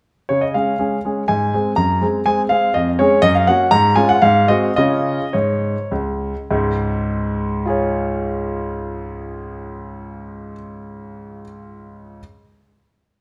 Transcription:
0.29 C#3 C#5
0.41 D#5
0.54 G#3 C#4 G#4 F5
0.79 G#3 C#4 G#4
1.05 G#3 C#4 G#4
1.28 G#2 G#5
1.54 G#3 C4 G#4
1.76 F#2 A#5
2.01 G#3 C4 G#4
2.26 G#3 C4 G#4 G#5
2.49 G#3 C4 G#4 F5
2.74 F2 D#5
2.99 G#3 C#4 G#4 C#5
3.22 F#2 D#5
3.35 F5
3.47 A#3 C#4 F#4 F#5
3.71 G#2 A#5
3.96 G#3 C#4 F4 G#5
4.09 F#5
4.22 G#2 F5
4.48 G#3 C4 F#4 D#5
4.76 C#3 C#4 F4 D#5
5.33 G#2 C#5
5.91 C#2
6.51 C#2 G#2
7.66 F4 G#4
7.70 C#5

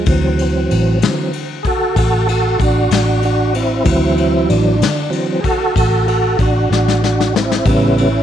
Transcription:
0.06 D2 E3 F#3 C4, kick, ride
0.39 ride
0.71 A1, ride
1.02 D3 E3 F#3 C4, snare, ride
1.33 ride
1.63 F#4 G#4, kick, ride
1.67 A4
1.96 A1 F#4 A4, kick, ride
2.28 F#4 A4, ride
2.59 A1 D4 F#4, kick, ride
2.91 A1 D4 F#4, snare, ride
3.23 D4 F#4, ride
3.54 C4 E4, ride
3.84 D2 E3 F#3 C4 E4, kick, ride
4.17 C4 E4, ride
4.49 A1 D4, ride
4.81 D3, snare, ride
5.10 E3 F#3 C4, ride
5.41 G#4, kick, ride
5.45 F#4 A4
5.76 A1 F#4 A4, kick, ride
6.08 F#4 A4, ride
6.39 A1 D4 F#4, kick, ride
6.70 A1 D4 F#4, snare
6.88 snare
7.04 D4 F#4, snare
7.21 snare
7.36 C4 E4, snare
7.52 snare
7.66 A1 C#3 G3 B3 C#4 E4, kick, ride
7.98 C#4 E4, ride

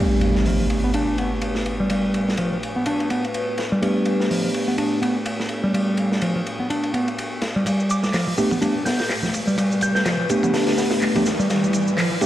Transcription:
Already playing: A3 G4
0.00 G3 B3 D4 G4 B4, impact
0.21 ride
0.35 snare
0.46 F3, open hi-hat
0.60 F3
0.70 ride
0.84 B3
0.94 D4, ride
1.18 B3, ride
1.42 ride
1.55 snare
1.66 ride
1.80 G3
1.90 G3, ride
2.14 ride
2.29 snare
2.37 F3, ride
2.52 F3
2.63 ride
2.76 B3
2.86 D4, ride
3.00 ride
3.10 B3, ride
3.25 ride
3.34 ride
3.58 snare, ride
3.72 G3
3.82 G3 A3 B3 D4 G4 A4, ride
4.05 ride
4.20 snare
4.31 F3, open hi-hat
4.44 F3
4.54 ride
4.68 B3
4.78 D4, ride
5.02 B3, ride
5.26 ride
5.40 snare
5.49 ride
5.63 G3
5.74 G3, ride
5.97 ride
6.12 snare
6.22 F3, ride
6.36 F3
6.47 ride
6.60 B3
6.70 D4, ride
6.84 ride
6.94 B3, ride
7.08 ride
7.18 ride
7.42 snare, ride
7.56 G3
7.66 G3 A3 G4 B4, kick, ride, riser, muted conga, shaker
7.80 shaker
7.90 D6, ride, shaker
8.03 D6, snare, muted conga, shaker
8.13 F3, snare, clap, open hi-hat, shaker
8.27 F3, muted conga
8.38 A3 B3 D4 G4, ride, shaker
8.51 B3, kick, low conga, shaker
8.61 A3 B3 D4 G4, kick, ride, muted conga, shaker
8.85 B3 G6, snare, open hi-hat, muted conga, shaker
8.99 snare, open hi-hat, shaker
9.09 snare, clap, open hi-hat, shaker
9.23 snare, muted conga, low conga, shaker
9.34 kick, ride, high conga, shaker
9.47 G3, muted conga, shaker
9.58 G3, kick, ride, shaker
9.72 shaker
9.81 G6, ride, muted conga, shaker
9.95 G6, snare, shaker
10.06 F3, snare, clap, ride, muted conga, shaker
10.19 F3
10.30 A3 B3 D4 G4, kick, ride, shaker
10.43 B3, kick, muted conga, low conga, shaker
10.54 D4, snare, open hi-hat, shaker
10.67 snare, open hi-hat, muted conga
10.78 B3, snare, open hi-hat, shaker
10.91 snare, open hi-hat, shaker
11.01 snare, clap, muted conga, shaker
11.15 A3 B3 D4 G4, kick, ride, low conga, shaker
11.26 snare, ride, muted conga, high conga, shaker
11.39 G3, shaker
11.50 G3, snare, ride, shaker
11.64 muted conga, shaker
11.73 ride, shaker
11.87 muted conga, shaker
11.97 F3, snare, clap, open hi-hat, shaker
12.11 F3
12.21 A3 B3 D4 G4, ride, muted conga, shaker

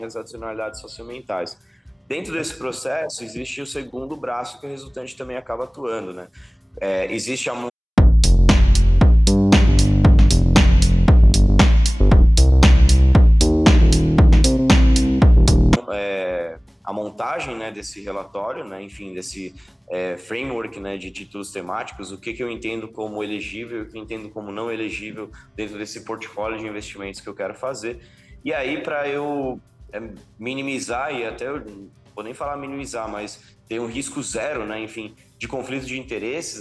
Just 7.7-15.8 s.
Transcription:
7.98 G1, kick
8.24 F1, open hi-hat
8.38 F1
8.49 kick, snare
8.75 open hi-hat
9.01 kick
9.27 G2, open hi-hat
9.52 kick, snare
9.67 G1
9.79 open hi-hat
10.05 kick
10.19 snare
10.30 F1, open hi-hat
10.45 F1
10.56 kick, snare
10.82 open hi-hat
11.08 kick
11.22 G1
11.34 G1, open hi-hat
11.48 G1
11.59 kick, snare
11.86 open hi-hat
12.00 G1
12.11 D#1, kick
12.37 C2, open hi-hat
12.52 C2
12.63 kick, snare
12.89 open hi-hat
13.15 kick
13.41 D#2, open hi-hat
13.66 kick, snare
13.81 D#1
13.93 open hi-hat
14.18 kick
14.33 snare
14.44 C2, open hi-hat
14.59 C2
14.70 kick, snare
14.96 open hi-hat
15.22 kick
15.36 D#1
15.48 D#1, kick, open hi-hat
15.73 snare

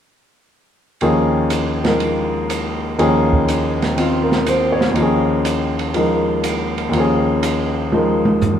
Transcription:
1.01 D#2 D#3 F3 C#4 G#4, ride
1.50 hi-hat pedal, ride
1.84 F3 G#3 D#4 A#4, snare, ride
2.00 ride
2.50 hi-hat pedal, ride
2.99 D#2 D#3 F3 C#4 G#4, ride
3.33 kick
3.48 hi-hat pedal, ride
3.82 snare, ride
3.96 D#3 C4 F4, ride
4.23 A#4
4.32 snare
4.46 C5, hi-hat pedal, ride
4.72 C#5
4.81 snare
4.91 D#2 D#3
4.96 F3, ride
5.00 C#4 G#4
5.45 hi-hat pedal, ride
5.79 ride
5.94 F3 G#3 D#4 A#4, ride
6.44 hi-hat pedal, ride
6.78 ride
6.89 D#2 D#3
6.93 F3, ride
6.98 C#4 G#4
7.43 hi-hat pedal, ride
7.92 F3 G#3 D#4 A#4, high tom
8.25 high tom
8.41 floor tom, hi-hat pedal

